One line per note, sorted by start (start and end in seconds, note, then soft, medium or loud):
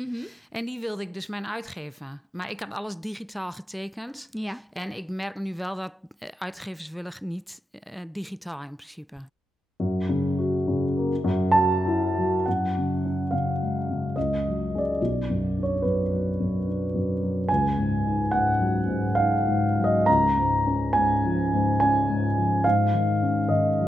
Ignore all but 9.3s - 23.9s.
9.80 11.06 F#2 soft
10.09 10.56 C#3 soft
10.39 10.84 F#4 soft
10.68 11.10 C#3 soft
10.97 11.11 A#3 soft
11.24 12.42 F#2 soft
11.52 12.04 F#3 soft
11.52 12.45 A5 medium
11.86 12.35 E4 soft
12.18 12.47 F#3 soft
12.46 14.13 F#2 soft
12.46 13.32 F#5 soft
12.77 13.22 C#3 soft
13.05 13.50 C#4 soft
13.31 13.77 C#3 soft
13.31 14.15 F5 soft
13.62 14.06 G#3 soft
13.90 14.17 C#3 soft
14.16 14.98 C#2 soft
14.16 14.79 D#5 soft
14.48 14.90 F#3 soft
14.75 14.99 C#4 soft
14.75 14.99 G#4 soft
14.75 15.62 D5 soft
15.02 17.46 B1 soft
15.30 15.73 F#2 soft
15.58 16.01 D4 soft
15.63 15.83 C#5 soft
15.82 16.29 F#2 soft
15.82 16.66 B4 soft
16.13 16.56 F#3 soft
16.40 16.83 F#2 soft
16.68 17.11 D4 soft
16.94 17.38 F#2 soft
17.22 17.49 F#3 soft
17.49 20.04 C#2 soft
17.49 18.31 G#5 medium
17.78 18.21 G#2 soft
18.06 18.49 D#4 soft
18.31 18.77 G#2 soft
18.31 19.16 F#5 medium
18.59 19.04 F#3 soft
18.88 19.33 G#2 soft
19.15 19.65 D#4 soft
19.15 19.84 F5 medium
19.48 19.96 G#2 soft
19.79 20.09 F#3 soft
19.84 20.07 D#5 medium
20.06 22.60 C#2 soft
20.06 20.94 A#5 medium
20.38 20.83 G#2 soft
20.67 21.12 C#4 soft
20.93 21.40 G#2 soft
20.93 21.79 G#5 medium
21.25 21.69 F3 soft
21.54 21.98 G#2 soft
21.80 22.26 C#4 soft
21.80 22.64 G#5 medium
22.10 22.54 G#2 soft
22.37 22.64 F3 soft
22.64 23.87 G#2 soft
22.64 23.50 F5 medium
22.94 23.39 D#3 soft
23.23 23.68 C#4 soft
23.49 23.87 D#3 soft
23.49 23.87 D#5 medium
23.80 23.87 F#3 soft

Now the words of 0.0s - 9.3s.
Mhm. En die wilde ik dus mijn uitgeven. Maar ik had alles digitaal getekend. Ja. En ik merk nu wel dat eh, uitgevers willen niet eh, digitaal in principe.